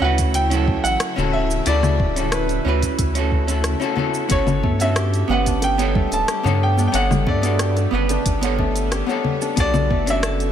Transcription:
Already playing: C#3 A3 E4 E5
0.00 D2 C#4 E4 F#4 F#5
0.04 B4
0.18 kick, closed hi-hat, cabasa
0.34 G5, closed hi-hat, cabasa
0.50 F#3 C#4 E4 A4, closed hi-hat, cabasa
0.68 kick
0.84 A1 F#5, closed hi-hat, cabasa
1.00 cross-stick, closed hi-hat, cabasa
1.16 D1 C#4 E4 F#4 A4, low conga, cabasa
1.33 E5
1.51 cabasa
1.65 D2 C#3 E4 F#4 A4 D5, closed hi-hat, cabasa
1.83 cross-stick, low conga, cabasa
2.00 D1, kick
2.16 C#4 E4 F#4 A4, closed hi-hat, cabasa
2.32 B4, cross-stick, closed hi-hat, cabasa
2.49 closed hi-hat, cabasa
2.65 D2 C#4 E4 F#4 B4
2.82 kick, closed hi-hat, cabasa
2.99 D2, kick, closed hi-hat, cabasa
3.15 C#4 E4 F#4 A4, closed hi-hat, cabasa
3.32 kick
3.47 C#4 E4 F#4 A4, closed hi-hat, cabasa
3.64 cross-stick, closed hi-hat, cabasa
3.80 C#4 E4 F#4 A4, cabasa
3.96 G3 B3 C#4 F#4 A4, low conga
4.14 cabasa
4.29 G1 B3 C#4 F#4 A4 C#5, kick, closed hi-hat, cabasa
4.47 high bongo, low conga, cabasa
4.63 G2 A3, kick, high conga
4.79 B3 C#4 F#4 A4 E5, closed hi-hat, high bongo, cabasa
4.96 G4, cross-stick, closed hi-hat, cabasa
5.14 closed hi-hat, cabasa
5.28 G1 B3 C#4 F#5, high bongo, high conga
5.32 B4
5.46 D4, kick, closed hi-hat, cabasa
5.62 G5, closed hi-hat, high bongo, cabasa
5.78 B3 A4 C#5 G5, closed hi-hat, cabasa
5.95 A3, kick, low conga
6.12 D1 A5, closed hi-hat, high bongo, cabasa
6.28 G4, cross-stick, closed hi-hat, cabasa
6.43 G2 B3 A4 C#5 F#5, high bongo, low conga, cabasa
6.63 G5
6.77 D4, high conga, cabasa
6.88 G5
6.92 G1 B3 C#5 F#5, closed hi-hat, high bongo, cabasa
6.96 A4
7.11 cross-stick, low conga, cabasa
7.27 G2 A3 D5, kick, high bongo, high conga
7.42 B3 F#4 A4 D5, closed hi-hat, cabasa
7.59 G4, cross-stick, closed hi-hat, cabasa
7.76 closed hi-hat, high bongo, cabasa
7.91 G1 C#3 B3 B4 F#5
8.09 D4, closed hi-hat, high bongo, cabasa
8.26 G1, kick, closed hi-hat, cabasa
8.41 B3 A4 C#5 F#5, closed hi-hat, cabasa
8.59 A3, kick, high bongo
8.76 closed hi-hat, cabasa
8.91 G4, cross-stick, closed hi-hat, high bongo, cabasa
9.06 B3 C#5 F#5, cabasa
9.11 A4
9.24 low conga
9.41 D4, high bongo, cabasa
9.56 B1 D3 A3 B3 D4 F#4 A4, kick, closed hi-hat, cabasa
9.60 D5
9.74 high bongo, low conga, cabasa
9.90 F#1 A3, kick, high conga
10.06 C#4 D4 F#4 A4, closed hi-hat, cabasa
10.10 E5
10.23 A4, cross-stick, closed hi-hat, high bongo, cabasa
10.40 closed hi-hat, cabasa

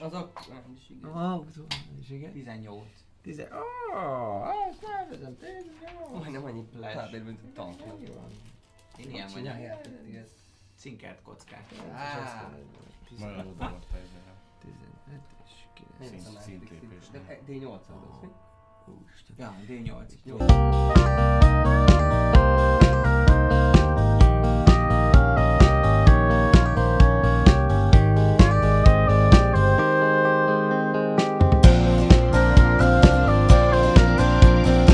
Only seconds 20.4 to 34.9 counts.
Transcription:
Already playing: F3 D4
20.49 C2 A#3 G4, kick, closed hi-hat
20.72 A#3, open hi-hat
20.89 D#5
20.95 C2 F4 D5, kick, snare, closed hi-hat
21.06 G4
21.18 C2 A#3, open hi-hat
21.41 C2 D#4 D#5, kick, closed hi-hat
21.64 C2 A#3 D5, open hi-hat
21.88 D2 F4, kick, snare, closed hi-hat
21.99 G4
22.11 A#1 D#4, open hi-hat
22.33 C2 A#3 G4 C5, kick, closed hi-hat
22.57 A#3, open hi-hat
22.80 C2 F4, kick, snare, closed hi-hat
22.93 G4
23.04 C2 A#3 A#4, open hi-hat
23.27 C2 D#4 C5, kick, closed hi-hat
23.51 C2 A#3, open hi-hat
23.74 D2 G4, kick, snare, closed hi-hat
23.97 G#1 D#4, open hi-hat
24.20 A#1 D#3 G4, kick, closed hi-hat
24.44 A#3, open hi-hat
24.66 A#1 G4 D#5, kick, snare, closed hi-hat
24.90 A#1 A#3, open hi-hat
25.13 A#1 C#4 F5, kick, closed hi-hat
25.37 A#1 A#3 D#5, open hi-hat
25.60 C2 G4, kick, snare, closed hi-hat
25.83 G#1 C#4, open hi-hat
26.07 A#1 D#3 G4 C#5, kick, closed hi-hat
26.30 A#3, open hi-hat
26.53 A#1 F4, kick, snare, closed hi-hat
26.66 G4
26.76 A#1 A#3 C5, open hi-hat
27.00 A#1 C#4 C#5, kick, closed hi-hat
27.23 A#1 A#3, open hi-hat
27.46 C2 G4, kick, snare, closed hi-hat
27.69 G1 C#4, open hi-hat
27.93 G#1 D#3 G4, kick, closed hi-hat
28.16 G#3, open hi-hat
28.39 G#1 F4 D5, kick, snare, closed hi-hat
28.51 G4
28.62 G#1 G#3, open hi-hat
28.84 G#1 C4 D#5, kick, closed hi-hat
29.07 G#1 G#3 D5, open hi-hat
29.32 A#1 G4, kick, snare, closed hi-hat
29.54 G1 C4 C5, open hi-hat
29.78 D#3 G4
30.02 G#3
30.25 G4
30.48 G#3
30.71 C4
30.94 G#3
31.18 G4, snare
31.40 C4, mid tom
31.52 floor tom
31.63 A#1 A#2 D3 F3 C4 D4 A#4 D5 F5 C6, kick, crash
31.87 F3, open hi-hat
31.98 F3 C4 D4
32.10 A#1 C4, kick, snare, hi-hat pedal, ride
32.33 A#1 D3 F3 C4 D4 A#4, open hi-hat
32.57 A#1 F3 A#4, kick, hi-hat pedal, ride
32.79 A#1 D3 F3 C4 D4 F5, open hi-hat
33.02 C2 D3 F3 C4 D4, kick, snare, hi-hat pedal, ride
33.13 F3 C4 D4
33.26 G#1 C4 D5, open hi-hat
33.49 A#1 A#2 D3 F3 C4 D4 D5 D6, kick, hi-hat pedal, ride
33.72 F3 C5, open hi-hat
33.83 F3 C4 D4
33.96 A#1 A#3 A#4, kick, snare, hi-hat pedal, ride
34.08 C4
34.18 A#1 D3 F3 C4 D4 C5, open hi-hat
34.42 A#1 F3, kick, hi-hat pedal, ride
34.64 A#1 D3 F3 C4 D4, open hi-hat
34.87 C2 D3 F3 C4 D4, kick, snare, hi-hat pedal, ride

